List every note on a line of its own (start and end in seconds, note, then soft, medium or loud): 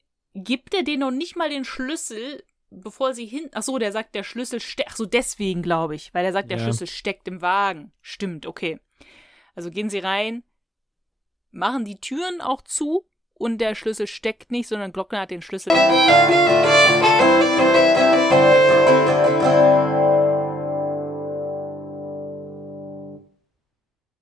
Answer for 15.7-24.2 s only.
15.73 15.90 G2 medium
15.73 15.91 E3 medium
15.73 15.91 C4 medium
15.73 15.89 E4 medium
15.73 15.89 E5 medium
15.90 16.08 E3 soft
15.90 16.09 C4 medium
15.90 16.08 E4 medium
15.90 16.10 G5 loud
16.08 16.29 A2 medium
16.08 16.29 D3 medium
16.08 16.29 A3 medium
16.08 16.28 F4 medium
16.08 16.29 F5 loud
16.29 16.46 D3 soft
16.29 16.47 A3 soft
16.29 16.46 F4 medium
16.29 16.48 F5 medium
16.46 16.64 A2 medium
16.46 16.64 D3 medium
16.46 16.63 A3 medium
16.46 16.63 F4 medium
16.46 16.64 E5 medium
16.64 16.83 A2 medium
16.64 16.85 D3 medium
16.64 16.85 A3 medium
16.64 16.84 F4 medium
16.64 17.00 D5 loud
16.85 17.02 A2 medium
16.85 17.03 D3 medium
16.85 17.03 A3 medium
16.85 17.01 F4 medium
17.02 17.20 D3 medium
17.02 17.20 A3 medium
17.02 17.19 F4 medium
17.02 17.21 A4 medium
17.19 17.40 G2 medium
17.19 17.40 E3 medium
17.19 17.40 C4 loud
17.19 17.39 E4 medium
17.19 17.43 C5 loud
17.40 17.57 E3 soft
17.40 17.58 C4 soft
17.40 17.57 E4 medium
17.40 17.60 D5 medium
17.57 17.75 G2 medium
17.57 17.75 E3 medium
17.57 17.75 C4 medium
17.57 17.74 E4 medium
17.57 17.76 C5 loud
17.74 17.94 G2 medium
17.74 17.95 E3 medium
17.74 17.96 C4 medium
17.74 17.96 E4 medium
17.74 17.95 E5 loud
17.95 18.13 G2 medium
17.95 18.13 E3 medium
17.95 18.13 C4 medium
17.95 18.12 E4 medium
17.95 18.14 E5 medium
18.13 18.31 E3 soft
18.13 18.31 C4 medium
18.13 18.30 E4 medium
18.13 18.32 D5 medium
18.30 18.51 G2 medium
18.30 18.52 D3 medium
18.30 18.52 C4 medium
18.30 18.50 E4 medium
18.30 19.07 C5 loud
18.51 18.69 D3 soft
18.51 18.70 C4 medium
18.51 18.69 E4 medium
18.69 18.86 G2 medium
18.69 18.87 D3 medium
18.69 18.86 C4 medium
18.69 18.85 E4 medium
18.87 19.05 G2 medium
18.87 19.07 D3 medium
18.87 19.08 C4 medium
18.87 19.07 E4 medium
19.07 19.24 G2 medium
19.07 19.25 D3 medium
19.07 19.25 C4 medium
19.07 19.23 E4 medium
19.24 19.41 D3 medium
19.24 19.43 C4 medium
19.24 19.42 E4 medium
19.40 23.14 G2 medium
19.40 23.15 D3 medium
19.44 23.16 C4 medium
19.44 23.17 E4 medium